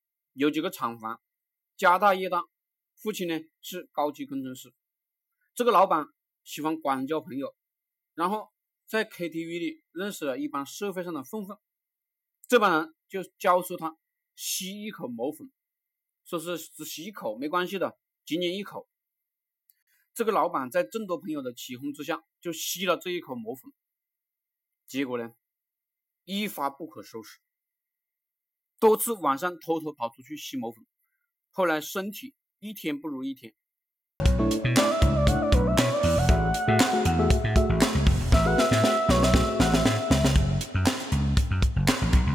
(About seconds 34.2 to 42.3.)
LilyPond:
<<
  \new Staff \with { instrumentName = "Analog synth lead" } { \time 4/4 \key fis \minor \tempo 4 = 118 r4 d''16 e''8 d''16 fis''16 d''16 b'16 e''16 cis''16 d''8 fis''16~ | fis''2~ fis''16 r4. r16 | e''16 fis''16 e''8 e''8 cis''16 e''8. fis''16 e''4 r16 | r1 | }
  \new Staff \with { instrumentName = "FM electric piano" } { \time 4/4 \key fis \minor r16 <a d' e' cis''>16 r8 <a d' e' e''>16 r16 <a d' e' cis''>16 r16 <a d' e' cis''>4 r4 | <a fis' gis' e''>16 r8 <a fis' gis' e''>16 r16 <a fis' gis' fis''>16 r16 <a fis' gis' e''>16 r8 <a fis' gis' e''>8. r8. | r16 <a fis' gis' b'>16 r8 <a fis' gis' fis''>16 r16 <a fis' gis' b'>16 r16 <a fis' gis' e''>4 r4 | r1 | }
  \new Staff \with { instrumentName = "Slap bass" } { \clef bass \time 4/4 \key fis \minor b,,8 r16 b,16 r8 cis,8. r16 b,,8 b,16 r16 e,16 e,,16 | a,,8 r16 a,16 r8 e,8 r16 a,16 r16 a,,16 r16 cis,16 fis,,16 e,,16 | a,,8 r16 a,16 r8 b,,8. r16 a,,8 a,16 r16 cis,16 cis,16 | fis,,8 r16 fis,16 r8 cis,8 r16 fis,16 r16 fis,,16 r16 a,,16 b,,16 cis,16 | }
  \new DrumStaff \with { instrumentName = "Drums" } \drummode { \time 4/4 <hh bd>8 hh8 <hc hh sn>8 <hh bd>8 <hh bd>8 <hh bd>8 <hc hh sn>8 hho8 | <hh bd>8 hh8 <hc hh sn>8 hh8 <hh bd>8 <hh bd>8 <hc hh sn>8 <hho bd>8 | <bd sn>8 sn16 sn16 sn8 sn16 sn16 <bd sn>8 sn16 sn16 sn8 sn16 sn16 | <hh bd>8 hh8 <hc hh sn>16 hh16 hh8 <hh bd>8 <hh bd>8 <hc hh sn>8 <hh bd>8 | }
>>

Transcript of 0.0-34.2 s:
有几个厂房。家大业大，父亲呢是高级工程师。这个老板喜欢广交朋友，然后 在 KTV 里认识了一帮社会上的混混，这帮人就教唆他吸一口魔粉，说是只吸一口没关系的，仅仅一口。这个老板在众多朋友的起哄之下，就吸了这一口魔粉，结果呢一发不可收拾，多次晚上偷偷跑出去吸魔粉。后来身体一天不如一天，